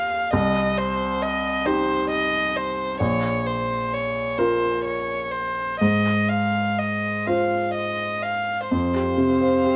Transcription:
Already playing: D#2 F4 G4 F5
0.33 C2 D#5
0.78 C5
1.22 D#5
1.65 D#4 G4 C5
2.10 D#5
2.57 C5
3.00 A#1 C#5
3.46 C5
3.93 C#5
4.38 F4 A#4 C5
4.84 C#5
5.31 C5
5.80 G#2 D#5
6.29 F5
6.79 D#5
7.26 F4 C5 F5
7.74 D#5
8.22 F5
8.70 F2 C4 G4 C5 F5
8.94 G4
9.17 C3
9.41 C5
9.64 G4

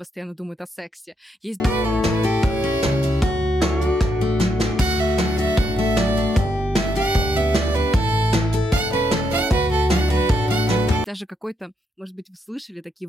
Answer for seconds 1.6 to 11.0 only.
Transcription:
Already playing: A3
1.64 A1 A2 F#4 A4 B4 D5, kick, closed hi-hat
1.84 A4 C#5
1.90 E4
2.04 A1 E3 E4 B4, snare, closed hi-hat
2.23 G4 A4, closed hi-hat
2.43 B1 A2 C#5, kick, closed hi-hat
2.64 C#4
2.82 C#2 E3, snare, closed hi-hat
3.03 E4, closed hi-hat
3.22 D2 D3 F#4, kick, closed hi-hat
3.61 F#3 D4 E4 A4 C#5, snare, closed hi-hat
3.81 F#4 D5, closed hi-hat
3.86 F#4
4.00 A1 A2, kick, snare
4.21 A3
4.40 F#3, snare
4.60 D4, snare
4.79 D2 D3 F#4 F#5, kick, crash
5.00 E5
5.18 F#3 D4 F#5, snare, closed hi-hat
5.38 F#4 E5, closed hi-hat
5.57 A1 A2 F#5, kick, closed hi-hat
5.78 A3 E5
5.97 F#3 D5, snare, closed hi-hat
6.17 D4, closed hi-hat
6.36 G1 G2 G4, kick, closed hi-hat
6.75 G3 D4 E5, snare, closed hi-hat
6.95 G4 F#5, closed hi-hat
7.15 D2 D3, kick, closed hi-hat
7.36 B3 E5
7.54 G3 D5, snare, closed hi-hat
7.74 D4 B4, closed hi-hat
7.93 A1 A2 E4 A4, kick, closed hi-hat
8.33 E3 E4, snare, closed hi-hat
8.52 A4, closed hi-hat
8.72 E1 A2 F#5, kick, closed hi-hat
8.92 C#4 B4
9.11 E3 A4, snare, closed hi-hat
9.31 E4 F#5, closed hi-hat
9.50 D2 D3 F#4 B4, kick, closed hi-hat
9.71 A4
9.90 F#3 D4 F#5, snare, closed hi-hat
10.10 F#4 B4, closed hi-hat
10.29 A1 A2 A4, kick, closed hi-hat
10.49 A3 F#5
10.69 F#3 B4, snare
10.88 D4 A4, floor tom

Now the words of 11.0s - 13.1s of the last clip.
даже какой-то, может быть, вы слышали такие